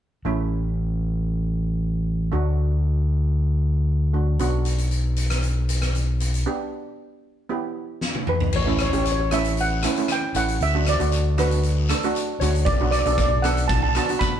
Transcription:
0.25 fingered electric bass A1, steel pan A3 C#4 E4
2.32 fingered electric bass D2, steel pan A3 D4 F#4
4.13 steel pan A3 D4 F#4
4.39 fingered electric bass B1, steel pan B3 D4 F#4, closed hi-hat
4.65 closed hi-hat
4.78 closed hi-hat
4.91 closed hi-hat
5.16 closed hi-hat
5.30 cross-stick, closed hi-hat
5.43 closed hi-hat
5.69 closed hi-hat
5.82 cross-stick, closed hi-hat
5.95 closed hi-hat
6.20 closed hi-hat
6.34 closed hi-hat
6.46 steel pan B3 D4 G4
7.49 steel pan B3 E4 G4
8.01 snare
8.15 high tom
8.27 steel pan B4, mid tom
8.40 floor tom
8.53 fingered electric bass A1, steel pan C#5, crash, long guiro
8.66 steel pan A3 C#4 E4
8.79 steel pan C#5, cross-stick, closed hi-hat
8.89 fingered electric bass A1, steel pan A3 C#4 G4 C#5, closed hi-hat
8.98 steel pan C#5
9.04 steel pan C#5, closed hi-hat, short guiro
9.12 steel pan C#5
9.20 steel pan C#5
9.31 steel pan A3 C#4 E4 E5, cross-stick, closed hi-hat
9.44 closed hi-hat
9.57 steel pan F#5, closed hi-hat, long guiro
9.82 steel pan A3 C#4 E4, cross-stick, closed hi-hat, short guiro
9.96 steel pan A3 C#4 E4, closed hi-hat
10.08 steel pan G5, cross-stick, closed hi-hat, short guiro
10.35 fingered electric bass A1, steel pan A3 C#4 E4 F#5, closed hi-hat, short guiro
10.48 closed hi-hat
10.60 fingered electric bass D2, steel pan E5, closed hi-hat, long guiro
10.75 steel pan A3 D4 F#4
10.86 steel pan D5, cross-stick, closed hi-hat
11.00 fingered electric bass D2, steel pan A3 D4 F#4, closed hi-hat
11.12 closed hi-hat, short guiro
11.38 steel pan A3 D4 F#4 B4, cross-stick, closed hi-hat
11.51 closed hi-hat
11.63 closed hi-hat, long guiro
11.89 steel pan A3 D4 A4, cross-stick, closed hi-hat, short guiro
12.03 steel pan A3 D4 F#4, closed hi-hat
12.15 closed hi-hat, short guiro
12.40 fingered electric bass D2, steel pan A3 D4 F#4 C#5, closed hi-hat, short guiro
12.55 closed hi-hat
12.65 fingered electric bass B1, steel pan D5, kick, closed hi-hat, long guiro
12.81 steel pan B3 D4 F#4
12.91 steel pan D5, cross-stick, closed hi-hat
12.99 steel pan D5
13.06 fingered electric bass B1, steel pan B3 D4 A4 D5, closed hi-hat
13.13 steel pan D5
13.18 steel pan D5, kick, closed hi-hat, short guiro
13.28 steel pan D5
13.42 steel pan B3 D4 A4 F#5, cross-stick, closed hi-hat
13.57 closed hi-hat
13.68 steel pan A5, kick, closed hi-hat, long guiro
13.75 steel pan A5
13.83 steel pan A5
13.89 steel pan A5
13.95 steel pan B3 D4 F#4 A5, cross-stick, closed hi-hat, short guiro
14.06 steel pan B3 D4 A5, closed hi-hat
14.10 steel pan F#4
14.19 steel pan B5, kick, cross-stick, closed hi-hat, short guiro

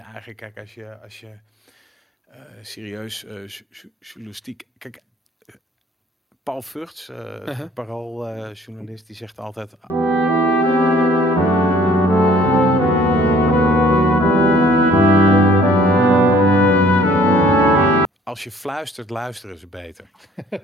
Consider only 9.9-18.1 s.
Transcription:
9.91 tuba E2, trombone B3, trumpet G4
10.29 trombone E4
10.64 trombone C4, trumpet E4
11.00 trombone B3
11.36 tuba F#2, trombone A3, trumpet D4 F#4
11.72 trombone G3
12.07 trombone A3, trumpet C4 A4
12.44 tuba C2, trombone C4
12.79 tuba D#2, trombone B3, trumpet B3 F#4
13.15 trombone A3
13.50 trombone B3, trumpet F#4 B4
13.86 trombone F#3
14.20 tuba E2, trombone G3, trumpet E4 B4
14.57 trombone B3
14.92 tuba G2, trombone E4, trumpet G4
15.28 trombone B3
15.62 tuba F#2, trombone B3, trumpet D4 D5
15.98 tuba B2
16.32 tuba G2, trumpet B4
16.69 tuba F#2
17.04 tuba E2, trombone C#4, trumpet E4 A4
17.40 tuba D2
17.76 tuba E2, trumpet G4

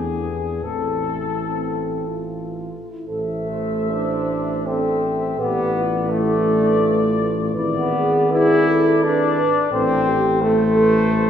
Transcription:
Already playing: tuba E2, trombone E3, euphonium B3, french horn section D4, trumpet section G#4
0.62 tuba A1, trombone E3, euphonium A3, french horn section C4, trumpet section A4
1.46 french horn section C4
2.07 french horn section F4
2.89 french horn section E4
3.07 tuba A1, french horn section A4, euphonium C5, trumpet section E5
3.28 trombone A3
3.49 french horn section C5
3.90 trombone D4
4.66 trombone C4, french horn section A4, euphonium C5, trumpet section E5
5.39 tuba A1, trombone B3, french horn section G4, euphonium B4, trumpet section D5
5.74 french horn section F4
6.09 trombone A3, french horn section E4, euphonium B4, trumpet section D5
6.45 french horn section D4
6.81 french horn section F4
7.54 tuba G#1, french horn section E4, euphonium B4, trumpet section D5
7.73 trombone B3
7.92 french horn section G#4
8.31 trombone E4, french horn section G#4, euphonium B4, trumpet section D5
8.68 french horn section A4
9.03 trombone D4, french horn section B4, euphonium B4, trumpet section D5
9.72 tuba A1, trombone C4, euphonium A4, trumpet section C5, french horn section C5
10.07 french horn section G4
10.41 trombone A3, french horn section A4, euphonium A4, trumpet section C5
10.76 french horn section B4
11.12 french horn section C5

